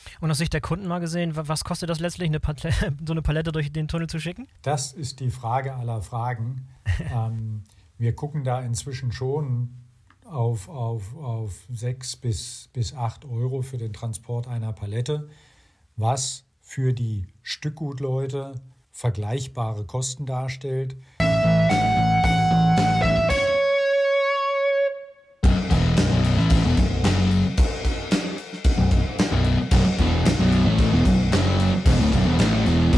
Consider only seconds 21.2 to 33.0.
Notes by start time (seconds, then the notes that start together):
Already playing: A1 A2 E3
21.20 E5
21.43 A1 A2 E3
21.69 A1 A2 E3 F#5, snare, open hi-hat
21.96 A1 A2 E3
22.23 A1 A2 E3 F#5, kick, open hi-hat
22.51 A1 A2 E3
22.76 A1 A2 E3, snare, open hi-hat
23.02 A2 E3 E5, kick, snare
23.17 kick
23.30 C#5, kick, crash
25.43 B0 B1 F#2, kick, crash
25.56 muted distorted electric guitar stroke, muted picked electric bass stroke
25.69 E1 E2 B2 E3, kick, crash
25.96 B0 B1 F#2, snare, crash
26.10 B0 B1 F#2 B2
26.24 crash
26.37 A1 A2 E3 A3, snare
26.50 kick, crash
26.64 E1 E2 B2
26.77 B1 F#2, kick, crash
27.04 F#1 F#2 C#3 F#3, snare, crash
27.31 crash
27.57 kick, crash
27.85 kick, crash
28.11 snare, crash
28.38 crash
28.53 snare
28.64 kick, crash
28.78 B0 B1 F#2
28.91 kick, crash
29.18 muted distorted electric guitar stroke, muted picked electric bass stroke, snare, crash
29.31 B0 B1 F#2 B2
29.44 crash
29.59 muted distorted electric guitar stroke, muted picked electric bass stroke
29.71 B0 B1 F#2, kick, crash
29.85 muted picked electric bass stroke, muted distorted electric guitar stroke, muted overdriven electric guitar stroke
29.98 E1 E2 B2 E3, kick, crash
30.25 B0 B1 F#2, snare, crash
30.38 B0 B1 F#2 B2
30.52 crash
30.66 A1 A2 E3 A3
30.78 kick, crash
30.92 E1 E2 B2
31.05 B0 B1 F#2, kick, crash
31.32 F#1 F#2 C#3 F#3, snare, crash
31.60 crash
31.85 E1 E2 B2, kick, crash
31.98 D1 D2 A2
32.12 B0 B1 F#2, kick, crash
32.25 E1 E2 B2
32.39 A1 A2 E3 A3, snare, crash
32.65 E1 E2 B2 E3, crash
32.92 B0 B1 F#2 B2, kick, crash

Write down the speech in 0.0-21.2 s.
Und aus Sicht der Kunden mal gesehen, was kostet das letztlich, eine so eine Palette durch den Tunnel zu schicken? Das ist die Frage aller Fragen. ähm, wir gucken da inzwischen schon auf, auf, auf 6 bis, bis 8 Euro für den Transport einer Palette, was für die Stückgutleute vergleichbare Kosten darstellt